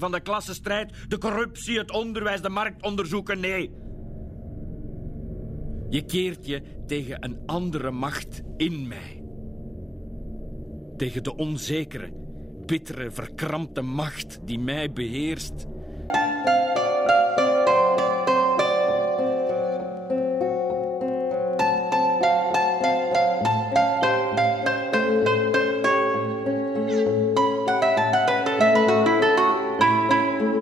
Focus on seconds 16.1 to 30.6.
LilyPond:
<<
  \new Staff \with { instrumentName = "Resonator guitar played with a steel bar" } { \time 12/8 \key d \mixolydian \tempo 4. = 66 a''8 f''8 d''8 f''8 d''8 c''8 d''8 c''8 d''2 | r2. a''8 a''8 f''8 a''8 f''8 f''8 | a''8 f''8 c''8 f''8 c''8 c''8 c''8 c''8 cis''2 | r8 b''8 fis''16 e''16 a''16 fis''16 b'16 a'16 e''16 b'16 fis'16 e'16 a'16 fis'16 r8 e'8 e'4 | }
  \new Staff \with { instrumentName = "Steel-string acoustic guitar" } { \time 12/8 \key d \mixolydian << { r8 c'8 fis'4 c'8 fis4 c'8 fis'4 c'8 fis8~ | fis8 c'8 fis'4 c'8 fis4 c'8 fis'4 c'8 fis8 | r8 cis'8 g'4 cis'8 a4 cis'8 g'4 cis'8 a8 | r8 cis'8 g'4 cis'8 a4 cis'8 g'4 cis'8 a8 | } \\ { d,4 r8 d,4 r8 d,4 r8 d,4 r8 | d,4 r8 d,4 r8 d,4 r8 d,4 r8 | a,4 r8 a,4 r8 a,4 r8 a,4 r8 | a,4 r8 a,4 r8 a,4 r8 a,4 r8 | } >> }
>>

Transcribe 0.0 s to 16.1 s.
van de klassenstrijd, de corruptie, het onderwijs, de markt onderzoeken, nee. Je keert je tegen een andere macht in mij. Tegen de onzekere, bittere, verkrampte macht die mij beheerst.